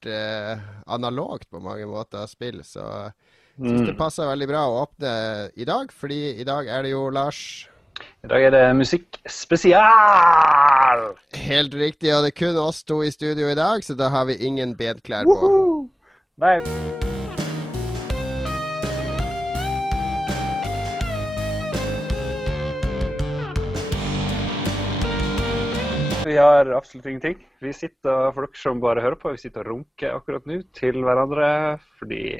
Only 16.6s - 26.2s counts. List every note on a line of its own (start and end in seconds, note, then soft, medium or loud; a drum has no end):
16.60 17.01 D#3 medium
16.60 17.37 A#3 medium
16.60 17.72 F#4 medium
16.60 17.34 A#4 medium
16.65 16.87 D#2 medium
16.65 19.55 D#4 medium
16.65 open hi-hat medium
17.02 17.24 C2 medium
17.02 18.11 D#3 medium
17.02 kick medium
17.02 open hi-hat soft
17.37 17.60 D#3 medium
17.37 18.11 A#3 medium
17.37 snare loud
17.37 open hi-hat medium
17.74 17.96 A#1 medium
17.74 18.10 F#4 medium
17.74 open hi-hat soft
17.93 snare soft
18.10 18.55 C2 medium
18.10 19.92 C3 medium
18.10 18.48 C5 medium
18.10 kick loud
18.10 open hi-hat medium
18.45 19.91 D#3 medium
18.45 19.19 D#5 medium
18.45 open hi-hat soft
18.82 19.27 C2 medium
18.82 20.28 G3 medium
18.82 snare loud
18.82 open hi-hat medium
19.18 20.63 G4 medium
19.18 19.57 F5 medium
19.18 kick medium
19.18 open hi-hat soft
19.55 19.77 C2 medium
19.55 21.01 D#4 medium
19.55 20.26 G5 loud
19.55 open hi-hat medium
19.91 20.14 C2 medium
19.91 21.01 D#3 medium
19.91 kick medium
19.91 open hi-hat soft
20.28 20.50 C2 medium
20.28 21.01 G3 medium
20.28 20.66 G5 loud
20.28 snare loud
20.28 open hi-hat medium
20.63 20.86 G1 medium
20.63 21.01 G4 medium
20.63 20.98 F5 medium
20.63 open hi-hat soft
20.84 snare soft
21.01 21.23 G#1 medium
21.01 22.46 G#2 medium
21.01 21.70 D#5 medium
21.01 kick loud
21.01 open hi-hat medium
21.36 21.59 G#1 medium
21.36 22.47 D#3 medium
21.36 open hi-hat soft
21.73 21.95 G#1 medium
21.73 22.47 C4 medium
21.73 23.51 C5 medium
21.73 snare loud
21.73 open hi-hat medium
22.10 22.32 C2 medium
22.10 22.47 G#4 medium
22.10 kick medium
22.10 open hi-hat soft
22.46 22.69 D2 medium
22.46 22.83 D3 medium
22.46 kick medium
22.83 23.05 C2 medium
22.83 23.92 D3 medium
22.83 kick medium
23.01 kick medium
23.19 23.41 D3 medium
23.19 23.92 C4 medium
23.19 kick medium
23.56 23.78 F#1 medium
23.56 23.92 A4 medium
23.56 kick medium
23.75 snare medium
23.92 24.44 G1 loud
23.92 24.64 G2 medium
23.92 25.74 G2 medium
23.92 24.64 D3 medium
23.92 24.48 G3 loud
23.92 24.48 A#3 medium
23.92 24.47 D4 medium
23.92 24.46 G4 loud
23.92 kick loud
23.92 crash loud
24.09 24.27 G3 medium
24.09 24.29 A#3 medium
24.09 24.29 D4 medium
24.27 24.63 D3 medium
24.27 24.64 G3 medium
24.27 25.01 A#3 medium
24.27 24.65 A#3 medium
24.27 24.66 D4 medium
24.27 ride medium
24.47 24.65 G3 medium
24.47 24.66 A#3 medium
24.47 24.65 D4 medium
24.47 24.66 G4 medium
24.65 24.91 G1 medium
24.65 25.37 G2 loud
24.65 25.38 D3 loud
24.65 25.00 G3 medium
24.65 25.01 A#3 loud
24.65 25.36 D4 medium
24.65 25.01 D4 loud
24.65 25.02 G4 loud
24.65 snare loud
24.65 ride loud
24.82 25.00 G3 medium
24.82 25.01 A#3 medium
24.82 25.00 D4 medium
25.01 25.27 G1 medium
25.01 25.20 G3 medium
25.01 25.19 A#3 medium
25.01 26.09 A#3 medium
25.01 25.19 D4 medium
25.01 25.18 G4 medium
25.01 25.37 A#4 medium
25.01 muted distorted electric guitar stroke soft
25.01 kick medium
25.01 ride medium
25.19 25.57 G3 medium
25.19 25.55 A#3 medium
25.19 25.54 D4 medium
25.19 muted distorted electric guitar stroke medium
25.19 kick medium
25.19 snare soft
25.37 25.64 G1 medium
25.37 25.72 G3 medium
25.37 25.73 A#3 medium
25.37 26.24 D4 medium
25.37 25.73 D4 medium
25.37 25.74 G4 medium
25.37 25.73 A#4 medium
25.37 kick loud
25.37 ride medium
25.55 25.73 G3 medium
25.55 25.74 A#3 medium
25.55 25.75 D4 medium
25.73 26.00 D2 medium
25.73 26.09 D3 medium
25.73 25.92 G3 medium
25.73 26.24 G3 medium
25.73 25.91 A#3 medium
25.73 25.91 D4 medium
25.73 25.91 G4 medium
25.73 26.24 C5 medium
25.73 ride medium
25.92 muted distorted electric guitar stroke medium
26.10 26.24 G1 medium
26.10 26.24 G2 medium
26.10 26.24 D3 medium
26.10 26.24 G3 medium
26.10 26.24 A#3 medium
26.10 26.24 D4 medium
26.10 26.24 G4 medium
26.10 snare loud
26.10 ride medium